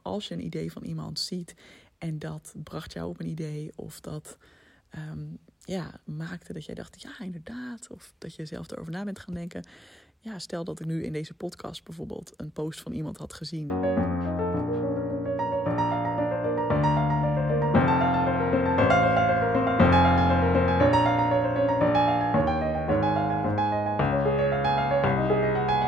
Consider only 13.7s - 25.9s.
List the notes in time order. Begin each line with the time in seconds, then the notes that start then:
Already playing: F#2 A#3
13.70 F#4
13.83 C#5
13.97 F2
14.11 C4
14.25 D#4
14.39 A4
14.54 A#1
14.68 A#3
14.83 C#4
14.97 A#4
15.11 C#4
15.25 C#5
15.39 A#5
15.52 C#5
15.66 A#1 D5
15.78 A#5
15.91 F5
16.05 A#5
16.18 D4 D5
16.31 C5
16.44 A#3 D5
16.57 A#5
16.70 D2 D5
16.83 A#5
16.97 F5
17.10 A#5
17.23 D5
17.37 C5
17.49 A#3 D5
17.62 A#5
17.74 F1 F2 C5
17.88 A5
18.01 F5
18.14 A5
18.27 C5
18.40 A#4
18.53 C4 C5
18.66 A5
18.78 A1 C5
18.90 F5
19.03 C5
19.16 F5
19.29 C5
19.42 A#4
19.55 C4 C5
19.67 F5
19.79 F1 F2 C5
19.92 G#5
20.05 F5
20.17 G#5
20.30 C5
20.42 A#4
20.55 C4 C5
20.68 G#5
20.80 A#1 C#5
20.93 A#5
21.06 F5
21.19 A#5
21.31 C#5
21.44 C5
21.56 C#4 C#5
21.68 A#5
21.81 A#1 D5
21.95 G#5
22.08 F5
22.21 G#5
22.34 D#2 C#5
22.47 G5
22.61 D#5
22.75 G5
22.88 G#1 G#2 C#5
23.03 G#5
23.16 F5
23.30 G#5
23.44 G#2 C5
23.58 G#5
23.72 D#5
23.86 G#5
23.99 C#2
24.12 C#4
24.25 G#4
24.39 C#5
24.52 F5
24.64 G#5
24.78 F5
24.91 C#5
25.04 C2
25.17 D#4
25.30 G#4
25.43 D#5
25.55 F#5
25.68 G#5
25.82 F#5